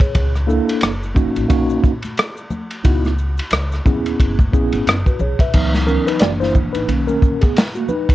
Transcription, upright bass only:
0.15 0.58 C#2 loud
0.83 1.25 F#1 medium
1.36 1.47 A1 loud
1.50 1.77 B1 medium
2.85 3.38 C#2 loud
3.52 3.78 C#2 medium
3.85 4.12 D#2 medium
4.19 4.46 F#1 loud
4.53 4.69 A#1 medium
4.72 4.84 G#1 medium
4.86 5.02 F#1 medium
5.20 5.36 B1 medium
5.39 5.51 C2 medium
5.54 5.96 C#2 medium
6.21 6.64 F#1 loud
6.75 6.86 A1 medium
6.88 7.15 B1 medium

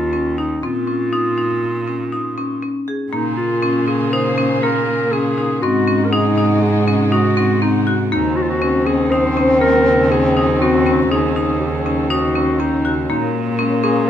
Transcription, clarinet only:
0.00 0.38 F4 medium
0.39 0.65 D#4 medium
0.63 2.63 F4 medium
3.12 3.36 D#4 medium
3.37 3.84 F4 medium
3.87 4.14 G#4 medium
4.13 4.64 C5 medium
4.63 5.13 A#4 loud
5.12 5.61 G#4 medium
5.61 6.06 F#4 medium
6.04 6.13 A#4 medium
6.12 6.61 G#4 medium
6.62 7.14 G#4 medium
7.12 7.61 F#4 medium
7.62 7.97 D#4 medium
8.12 8.38 D#4 medium
8.36 8.43 F#4 medium
8.42 8.52 F4 medium
8.50 8.87 F#4 medium
8.86 9.12 G#4 medium
9.11 9.60 C5 medium
9.60 10.12 A#4 medium
10.11 10.60 G#4 medium
10.61 11.07 F#4 medium
11.11 11.57 G#4 medium
11.60 12.11 G#4 medium
12.10 12.62 F#4 medium
12.60 12.97 D#4 medium
13.09 13.32 D#4 medium
13.83 14.10 G#4 medium

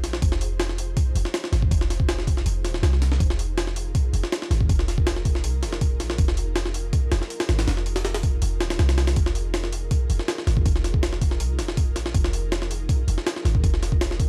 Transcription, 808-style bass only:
0.04 0.20 A#1 medium
0.22 0.95 F1 loud
1.15 1.24 F1 medium
1.52 1.69 G#1 loud
1.71 2.44 F1 loud
2.46 2.66 F1 medium
2.64 2.81 D#1 medium
2.83 3.19 C2 loud
3.20 3.93 F1 medium
4.13 4.22 F1 medium
4.51 4.67 G#1 loud
4.69 5.45 F1 medium
5.44 5.64 C2 loud
5.63 6.01 F1 medium
6.00 6.17 A#1 medium
6.19 6.92 F1 loud
7.12 7.20 F1 medium
7.49 7.66 G#1 loud
7.67 8.40 F1 medium
8.42 8.62 F1 medium
8.61 8.77 D#1 medium
8.79 9.15 C2 loud
9.17 9.90 F1 loud
10.10 10.18 F1 medium
10.47 10.64 G#1 loud
10.66 11.42 F1 loud
11.40 11.60 C2 loud
11.58 11.97 F1 medium
11.96 12.13 A#1 medium
12.15 12.88 F1 medium
13.07 13.16 F1 medium
13.45 13.62 G#1 loud
13.64 14.28 F1 medium

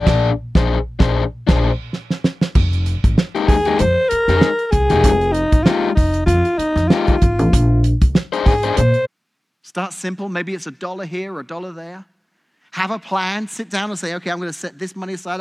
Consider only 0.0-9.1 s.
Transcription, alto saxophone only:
3.48 3.81 G#4 loud
3.80 4.10 C5 loud
4.09 4.66 A#4 loud
4.66 4.73 A#4 medium
4.71 5.34 G#4 loud
5.32 5.65 D#4 medium
5.63 5.94 F4 loud
5.95 6.25 D#4 medium
6.26 6.60 F4 medium
6.58 6.89 D#4 medium
6.88 7.83 F4 medium
8.46 8.79 G#4 loud
8.77 9.06 C5 loud

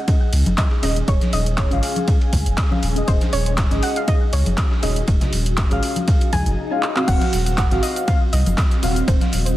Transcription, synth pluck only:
0.00 0.60 F#5 loud
0.58 0.82 D#5 medium
0.83 1.09 D#5 medium
1.08 1.19 C#5 medium
1.33 1.44 D#5 medium
1.58 2.79 C#5 medium
3.08 3.33 C5 loud
3.33 3.84 C#5 loud
3.83 3.95 F#5 loud
3.97 4.07 F5 loud
4.08 4.31 D#5 loud
4.33 4.84 C#5 loud
4.83 6.54 D#5 medium
6.33 6.56 G#5 loud
7.08 7.57 F#5 loud
7.58 7.84 F#5 loud
7.83 8.09 D#5 loud
8.08 8.33 F5 loud
8.33 9.10 D#5 loud
9.08 9.54 C5 medium

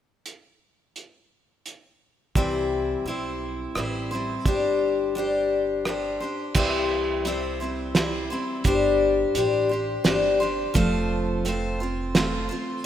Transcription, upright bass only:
2.36 2.93 C2 medium
3.05 3.65 B1 medium
3.75 4.35 A1 medium
4.45 6.18 G1 medium
6.55 8.28 C2 medium
8.65 9.23 G1 medium
9.35 9.95 A1 medium
10.04 10.64 G1 medium
10.75 12.48 F1 medium

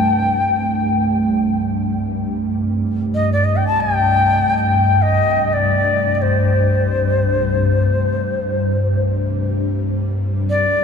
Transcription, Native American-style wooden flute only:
0.00 1.04 G5 medium
3.14 3.30 D#5 medium
3.32 3.46 D5 medium
3.44 3.58 D#5 medium
3.56 3.66 G5 medium
3.67 3.82 A5 medium
3.80 4.57 G5 medium
4.57 5.03 G5 medium
5.02 5.54 D#5 medium
5.53 6.15 D5 medium
6.15 6.23 D5 soft
6.22 9.02 C5 medium
10.50 10.84 D5 medium

